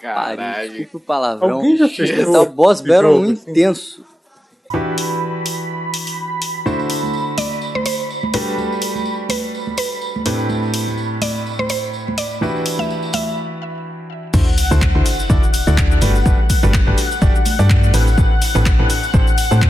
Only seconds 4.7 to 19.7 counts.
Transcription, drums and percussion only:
4.98 open hi-hat
5.46 open hi-hat
5.94 open hi-hat
6.07 open hi-hat
6.42 open hi-hat
6.66 tambourine, high conga
6.79 tambourine
6.90 open hi-hat, tambourine
7.03 tambourine, high conga
7.13 tambourine
7.38 open hi-hat, tambourine, high conga
7.51 tambourine
7.61 tambourine
7.75 high conga
7.86 open hi-hat, tambourine
7.99 tambourine
8.10 tambourine
8.23 high conga
8.33 open hi-hat, tambourine
8.48 tambourine
8.58 tambourine, high conga
8.72 tambourine
8.82 open hi-hat, tambourine
8.95 tambourine, high conga
9.05 tambourine
9.29 open hi-hat, tambourine, high conga
9.42 tambourine
9.54 tambourine
9.67 high conga
9.77 open hi-hat, tambourine
9.92 tambourine
10.01 tambourine
10.16 high conga
10.25 open hi-hat, tambourine
10.39 tambourine
10.49 tambourine, high conga
10.63 tambourine
10.74 open hi-hat, tambourine
10.87 tambourine, high conga
10.97 tambourine
11.21 open hi-hat, tambourine, high conga
11.35 tambourine
11.46 tambourine
11.59 high conga
11.69 open hi-hat, tambourine
11.83 tambourine
11.93 tambourine
12.08 high conga
12.18 open hi-hat, tambourine
12.31 tambourine
12.41 tambourine, high conga
12.56 tambourine
12.66 open hi-hat, tambourine
12.78 tambourine, high conga
12.90 tambourine
13.03 tambourine
13.13 open hi-hat, tambourine, high conga
13.27 tambourine
14.33 kick, crash, tambourine, cabasa
14.57 open hi-hat, tambourine, cabasa
14.71 tambourine, high conga, cabasa
14.82 kick, clap, tambourine, cabasa
15.06 open hi-hat, tambourine, cabasa
15.19 tambourine, cabasa
15.30 kick, cabasa
15.43 cabasa
15.54 open hi-hat, tambourine, cabasa
15.66 tambourine, high conga, cabasa
15.78 kick, clap, cabasa
15.91 cabasa
16.01 open hi-hat, tambourine, high conga, cabasa
16.15 tambourine, cabasa
16.26 kick, tambourine, cabasa
16.49 kick, open hi-hat, tambourine, cabasa
16.63 tambourine, high conga, cabasa
16.73 kick, clap, tambourine, cabasa
16.98 open hi-hat, tambourine, cabasa
17.11 tambourine, cabasa
17.22 kick, tambourine, cabasa
17.35 cabasa
17.45 open hi-hat, tambourine, high conga, cabasa
17.59 tambourine, cabasa
17.70 kick, clap, tambourine, cabasa
17.83 high conga, cabasa
17.94 open hi-hat, tambourine, cabasa
18.07 tambourine, cabasa
18.17 kick, tambourine, cabasa
18.41 open hi-hat, tambourine, cabasa
18.54 tambourine, high conga, cabasa
18.66 kick, clap, tambourine, cabasa
18.90 open hi-hat, tambourine, cabasa
19.03 tambourine, cabasa
19.14 kick, tambourine, cabasa
19.27 cabasa
19.38 open hi-hat, tambourine, cabasa
19.51 tambourine, high conga, cabasa
19.62 kick, clap, tambourine, cabasa

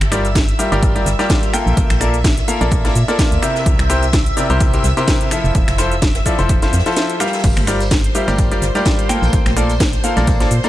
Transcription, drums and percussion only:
0.01 finger snap, snare, closed hi-hat, cabasa
0.11 finger snap, snare, closed hi-hat, open hi-hat, cabasa
0.25 closed hi-hat, cabasa
0.35 kick, snare, closed hi-hat, cabasa
0.48 closed hi-hat, cabasa
0.59 closed hi-hat, open hi-hat, cabasa
0.72 closed hi-hat, cabasa
0.82 kick, closed hi-hat, cabasa
0.96 closed hi-hat, cabasa
1.06 snare, closed hi-hat, open hi-hat, cabasa
1.19 snare, closed hi-hat, cabasa
1.29 kick, snare, closed hi-hat, cabasa
1.43 closed hi-hat, cabasa
1.53 finger snap, closed hi-hat, open hi-hat, cabasa
1.67 cabasa
1.77 kick, closed hi-hat, cabasa
1.90 finger snap, snare, closed hi-hat, cabasa
2.01 finger snap, closed hi-hat, open hi-hat, cabasa
2.14 closed hi-hat, cabasa
2.24 kick, snare, closed hi-hat, cabasa
2.37 snare, closed hi-hat, cabasa
2.47 closed hi-hat, open hi-hat, cabasa
2.61 closed hi-hat, cabasa
2.71 kick, closed hi-hat, cabasa
2.85 snare, closed hi-hat, cabasa
2.95 closed hi-hat, open hi-hat, cabasa
3.08 closed hi-hat, cabasa
3.19 kick, snare, closed hi-hat, cabasa
3.32 closed hi-hat, cabasa
3.43 finger snap, closed hi-hat, open hi-hat, cabasa
3.56 snare, cabasa
3.66 kick, closed hi-hat, cabasa
3.79 finger snap, snare, closed hi-hat, cabasa
3.89 finger snap, snare, closed hi-hat, open hi-hat, cabasa
4.03 closed hi-hat, cabasa
4.13 kick, snare, closed hi-hat, cabasa
4.26 closed hi-hat, cabasa
4.37 closed hi-hat, open hi-hat, cabasa
4.50 closed hi-hat, cabasa
4.60 kick, closed hi-hat, cabasa
4.73 closed hi-hat, cabasa
4.84 snare, closed hi-hat, open hi-hat, cabasa
4.97 snare, closed hi-hat, cabasa
5.08 kick, snare, closed hi-hat, cabasa
5.21 closed hi-hat, cabasa
5.31 finger snap, closed hi-hat, open hi-hat, cabasa
5.45 closed hi-hat, cabasa
5.55 kick, closed hi-hat, cabasa
5.68 finger snap, snare, closed hi-hat, cabasa
5.78 finger snap, snare, closed hi-hat, open hi-hat, cabasa
5.92 closed hi-hat, cabasa
6.02 kick, snare, closed hi-hat, cabasa
6.15 snare, closed hi-hat, cabasa
6.26 kick, closed hi-hat, open hi-hat, cabasa
6.39 snare, closed hi-hat, cabasa
6.49 kick, closed hi-hat, cabasa
6.62 snare, closed hi-hat, cabasa
6.73 snare, closed hi-hat, open hi-hat, cabasa
6.79 snare, closed hi-hat
6.86 snare, closed hi-hat, cabasa
6.91 snare, closed hi-hat
6.96 snare, closed hi-hat, cabasa
7.09 closed hi-hat, cabasa
7.20 finger snap, snare, closed hi-hat, open hi-hat, cabasa
7.27 snare, closed hi-hat
7.33 snare, closed hi-hat, cabasa
7.38 snare, closed hi-hat
7.44 kick, closed hi-hat, crash, tambourine, cabasa
7.57 finger snap, snare, closed hi-hat, tambourine, high conga, cabasa
7.67 finger snap, snare, closed hi-hat, open hi-hat, cabasa
7.80 closed hi-hat, tambourine, cabasa
7.91 kick, snare, closed hi-hat, tambourine, high conga, cabasa
8.04 closed hi-hat, tambourine, cabasa
8.14 closed hi-hat, open hi-hat, cabasa
8.28 closed hi-hat, tambourine, high conga, cabasa
8.38 kick, closed hi-hat, tambourine, cabasa
8.52 closed hi-hat, tambourine, cabasa
8.62 snare, closed hi-hat, open hi-hat, cabasa
8.75 snare, closed hi-hat, tambourine, high conga, cabasa
8.85 kick, snare, closed hi-hat, tambourine, cabasa
8.99 closed hi-hat, tambourine, cabasa
9.09 finger snap, closed hi-hat, open hi-hat, high conga, cabasa
9.23 tambourine, cabasa
9.33 kick, closed hi-hat, tambourine, cabasa
9.46 finger snap, snare, closed hi-hat, tambourine, high conga, cabasa
9.56 finger snap, closed hi-hat, open hi-hat, cabasa
9.70 closed hi-hat, tambourine, cabasa
9.80 kick, snare, closed hi-hat, tambourine, high conga, cabasa
9.93 snare, closed hi-hat, tambourine, cabasa
10.04 closed hi-hat, open hi-hat, cabasa
10.17 closed hi-hat, tambourine, high conga, cabasa
10.27 kick, closed hi-hat, tambourine, cabasa
10.40 snare, closed hi-hat, tambourine, cabasa
10.51 closed hi-hat, open hi-hat, cabasa
10.63 closed hi-hat, tambourine, high conga, cabasa

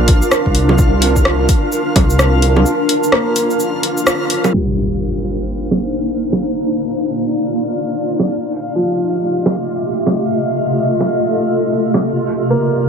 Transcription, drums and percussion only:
0.08 kick, open hi-hat
0.22 shaker
0.31 cross-stick, shaker
0.46 kick
0.55 open hi-hat
0.69 low bongo
0.78 kick, shaker
1.02 open hi-hat
1.16 kick, shaker
1.25 cross-stick
1.49 kick, open hi-hat, shaker
1.72 shaker
1.96 kick, open hi-hat, low bongo
2.10 shaker
2.19 cross-stick, shaker
2.42 open hi-hat
2.56 low bongo
2.66 shaker
2.89 open hi-hat
3.03 shaker
3.12 cross-stick
3.36 open hi-hat, shaker
3.50 shaker
3.60 shaker
3.83 open hi-hat
3.97 shaker
4.07 cross-stick, shaker
4.30 open hi-hat
4.44 low bongo, shaker
5.71 low bongo
6.32 low bongo
8.19 low bongo
9.46 low bongo
10.06 low bongo
11.00 low bongo
11.94 low bongo

